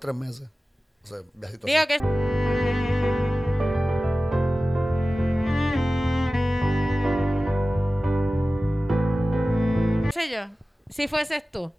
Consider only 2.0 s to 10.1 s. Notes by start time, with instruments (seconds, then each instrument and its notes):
2.03 fingered electric bass G1, grand piano G2 D3 A3 G4 B4, cello B3
2.32 fingered electric bass G1
2.46 grand piano A3 G4 B4
2.61 fingered electric bass G1
2.89 fingered electric bass G1
3.02 grand piano A3 G4 B4
3.18 fingered electric bass G1
3.46 fingered electric bass G1
3.60 grand piano A3 G4 D5
3.74 fingered electric bass F1, grand piano G5
3.89 grand piano A3 G4 B4
4.03 fingered electric bass E1, grand piano E5
4.31 fingered electric bass F1, grand piano C3 A3 F4 C5
4.61 fingered electric bass F1
4.75 grand piano A3 F4 C5
4.89 fingered electric bass F1, cello A3
5.18 fingered electric bass F1, grand piano A3 F4 C5
5.46 fingered electric bass F1, cello D4
5.75 fingered electric bass F1, grand piano A3 F4 A4, cello C4
6.04 fingered electric bass E1
6.33 fingered electric bass F#1, cello B3
6.61 fingered electric bass G1, grand piano G2 D3 G3 D4 B4
6.90 fingered electric bass G1
7.04 grand piano G3 D4 F4
7.18 fingered electric bass G1
7.46 fingered electric bass G1, grand piano G3 D4 B4
7.76 fingered electric bass G1
8.03 fingered electric bass G1, grand piano G3 D4 B4
8.33 fingered electric bass F1
8.62 fingered electric bass G#1
8.89 fingered electric bass A1, grand piano A2 E3 A3 C4 B4
9.18 fingered electric bass A1
9.32 grand piano A3 C4 B4
9.47 fingered electric bass A1, cello A3
9.75 fingered electric bass A1, grand piano A3 C4 E4
10.04 fingered electric bass A1, cello D4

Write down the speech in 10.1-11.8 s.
sé yo. Si fueses tú,